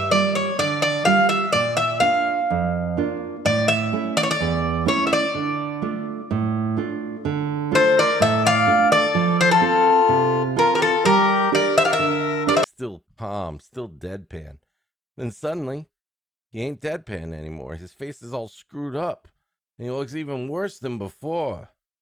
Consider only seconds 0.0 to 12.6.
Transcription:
0.11 0.49 G3 soft
0.11 0.50 A#3 soft
0.11 0.50 F4 soft
0.11 0.35 D5 medium
0.35 0.57 C#5 medium
0.59 1.05 D3 medium
0.59 0.81 D5 medium
0.82 1.05 D5 medium
1.05 1.44 G3 soft
1.05 1.45 A#3 soft
1.05 1.45 F4 medium
1.05 1.28 F5 medium
1.29 1.52 E5 medium
1.53 2.00 A#2 medium
1.53 1.75 D5 medium
1.77 1.99 E5 medium
2.00 2.39 A#3 soft
2.00 2.40 D4 soft
2.00 2.40 F4 soft
2.00 3.16 F5 medium
2.50 2.96 F2 medium
2.97 3.35 A#3 soft
2.97 3.36 D4 soft
2.97 3.35 F4 soft
3.45 3.91 A2 medium
3.45 3.68 D5 medium
3.68 4.12 E5 medium
3.92 4.31 A3 soft
3.92 4.30 C#4 soft
3.92 4.31 E4 soft
4.17 4.23 D5 medium
4.23 4.30 C#5 medium
4.31 4.84 D5 medium
4.40 4.86 E2 medium
4.86 5.24 A3 soft
4.86 5.25 C#4 soft
4.86 5.25 E4 soft
4.86 5.03 C#5 medium
5.07 5.12 E5 medium
5.13 6.74 D5 medium
5.35 5.81 D3 medium
5.82 6.20 A3 soft
5.82 6.20 D4 soft
5.82 6.20 F4 soft
6.31 6.76 A2 medium
6.77 7.15 A3 soft
6.77 7.15 D4 soft
6.77 7.16 F4 soft
7.25 7.71 D3 medium
7.71 8.10 A3 soft
7.71 8.10 D4 soft
7.71 8.10 F4 medium
7.71 7.95 A4 medium
7.71 7.98 C5 medium
7.97 8.19 A#4 medium
7.97 8.20 D5 medium
8.20 8.66 A2 medium
8.20 8.43 A4 medium
8.20 8.43 E5 loud
8.44 8.88 D5 medium
8.44 8.90 F5 loud
8.67 9.05 A3 soft
8.67 9.06 D4 soft
8.67 9.06 F4 medium
8.92 9.37 A4 medium
8.92 9.41 D5 medium
9.15 9.61 F3 medium
9.41 9.51 A4 medium
9.41 9.51 C5 medium
9.51 10.43 F4 medium
9.51 10.42 A4 medium
9.61 10.00 C4 soft
9.61 10.00 F4 soft
9.61 10.00 A4 soft
10.09 10.56 C3 medium
10.56 10.95 C4 soft
10.56 10.95 F4 soft
10.56 10.75 F4 medium
10.56 10.95 A4 soft
10.56 10.74 A#4 medium
10.75 10.82 G4 medium
10.75 10.81 A#4 medium
10.82 11.04 F4 medium
10.82 11.04 A4 medium
11.05 11.51 G3 medium
11.05 11.50 G4 medium
11.05 11.50 A#4 medium
11.52 11.90 D4 soft
11.52 11.90 G4 soft
11.52 11.91 A#4 medium
11.52 11.76 A#4 medium
11.52 11.76 D5 medium
11.77 11.83 C5 medium
11.77 11.84 E5 loud
11.85 11.91 D5 medium
11.85 11.91 F5 medium
11.90 12.43 A#4 medium
11.90 12.45 E5 medium
11.99 12.46 D3 medium
12.47 12.64 D4 soft
12.47 12.64 G4 soft
12.47 12.54 A#4 medium
12.47 12.64 A#4 soft
12.47 12.55 D5 medium
12.54 12.61 C5 medium
12.54 12.63 E5 medium
12.61 12.64 A#4 medium

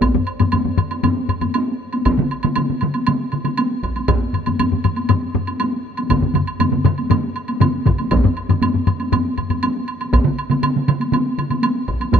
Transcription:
0.01 taiko medium
0.01 taiko high medium
0.01 high woodblock soft
0.15 taiko low-mid medium
0.27 high woodblock soft
0.40 taiko low-mid medium
0.40 taiko high medium
0.40 high woodblock soft
0.52 taiko low-mid medium
0.52 taiko high medium
0.52 high woodblock medium
0.65 taiko low-mid medium
0.77 taiko low-mid medium
0.77 high woodblock soft
0.91 taiko high medium
0.91 high woodblock soft
1.03 taiko low-mid loud
1.03 taiko high medium
1.03 high woodblock soft
1.29 taiko low-mid medium
1.29 high woodblock soft
1.41 taiko low-mid medium
1.41 taiko high medium
1.41 high woodblock soft
1.54 taiko high medium
1.54 high woodblock medium
1.93 taiko high medium
1.93 high woodblock soft
2.05 taiko medium
2.05 taiko high medium
2.05 high woodblock soft
2.17 taiko mid medium
2.31 high woodblock soft
2.43 taiko mid medium
2.43 taiko high medium
2.43 high woodblock soft
2.56 taiko mid medium
2.56 taiko high medium
2.56 high woodblock medium
2.70 taiko mid medium
2.81 taiko mid medium
2.81 high woodblock soft
2.94 taiko high soft
2.94 high woodblock soft
3.07 taiko mid medium
3.07 taiko high medium
3.07 high woodblock medium
3.32 taiko mid medium
3.32 high woodblock soft
3.45 taiko mid medium
3.45 taiko high soft
3.45 high woodblock soft
3.58 taiko high medium
3.58 high woodblock medium
3.84 taiko medium
3.84 high woodblock soft
3.96 taiko high soft
3.96 high woodblock soft
4.08 taiko loud
4.08 taiko low-mid medium
4.08 taiko high medium
4.08 high woodblock medium
4.34 taiko low-mid medium
4.34 high woodblock soft
4.46 taiko low-mid medium
4.46 taiko high medium
4.46 high woodblock soft
4.59 taiko low-mid medium
4.59 taiko high medium
4.59 high woodblock medium
4.72 taiko low-mid medium
4.84 taiko low-mid medium
4.84 high woodblock soft
4.96 taiko high soft
4.96 high woodblock soft
5.09 taiko low-mid loud
5.09 taiko high medium
5.09 high woodblock soft
5.35 taiko low-mid loud
5.47 taiko high soft
5.47 high woodblock soft
5.60 taiko high medium
5.60 high woodblock medium
5.97 taiko high medium
5.97 high woodblock soft
6.09 taiko medium
6.09 taiko low-mid medium
6.09 taiko mid medium
6.09 taiko high medium
6.09 high woodblock medium
6.22 taiko low-mid medium
6.22 taiko mid medium
6.34 taiko low-mid medium
6.34 taiko mid medium
6.34 high woodblock soft
6.47 high woodblock soft
6.59 taiko low-mid medium
6.59 taiko mid medium
6.59 taiko high medium
6.59 high woodblock medium
6.72 taiko low-mid medium
6.72 taiko mid medium
6.85 taiko low-mid medium
6.85 taiko mid loud
6.85 high woodblock soft
6.98 taiko high soft
6.98 high woodblock soft
7.10 taiko low-mid loud
7.10 taiko mid medium
7.10 taiko high medium
7.10 high woodblock soft
7.36 high woodblock soft
7.48 taiko high medium
7.48 high woodblock soft
7.60 taiko low-mid medium
7.60 taiko mid medium
7.60 taiko high medium
7.60 high woodblock soft
7.86 taiko medium
7.86 taiko low-mid medium
7.86 taiko mid loud
7.86 high woodblock soft
7.98 taiko high medium
7.98 high woodblock soft
8.11 taiko loud
8.11 taiko high medium
8.11 high woodblock soft
8.24 taiko low-mid medium
8.37 high woodblock soft
8.49 taiko low-mid medium
8.49 taiko high medium
8.49 high woodblock soft
8.62 taiko low-mid medium
8.62 taiko high medium
8.62 high woodblock medium
8.74 taiko low-mid medium
8.87 taiko low-mid medium
8.87 high woodblock soft
9.00 taiko high medium
9.00 high woodblock soft
9.12 taiko low-mid loud
9.12 taiko high medium
9.12 high woodblock soft
9.38 taiko low-mid medium
9.38 high woodblock soft
9.50 taiko low-mid medium
9.50 taiko high soft
9.50 high woodblock soft
9.63 taiko high medium
9.63 high woodblock medium
9.88 high woodblock soft
10.01 taiko high soft
10.01 high woodblock soft
10.13 taiko medium
10.13 taiko high medium
10.13 high woodblock medium
10.25 taiko mid medium
10.39 high woodblock soft
10.50 taiko mid medium
10.50 taiko high medium
10.50 high woodblock soft
10.63 taiko mid medium
10.63 taiko high medium
10.63 high woodblock medium
10.76 taiko mid medium
10.88 taiko mid loud
10.88 high woodblock soft
11.00 taiko high soft
11.00 high woodblock soft
11.12 taiko mid medium
11.12 taiko high medium
11.12 high woodblock soft
11.38 taiko mid medium
11.38 high woodblock soft
11.50 taiko mid medium
11.50 taiko high soft
11.50 high woodblock soft
11.63 taiko high medium
11.63 high woodblock medium
11.88 taiko medium
11.88 high woodblock soft
12.00 taiko high soft
12.00 high woodblock soft
12.13 taiko medium
12.13 taiko low-mid medium
12.13 taiko high medium
12.13 high woodblock medium

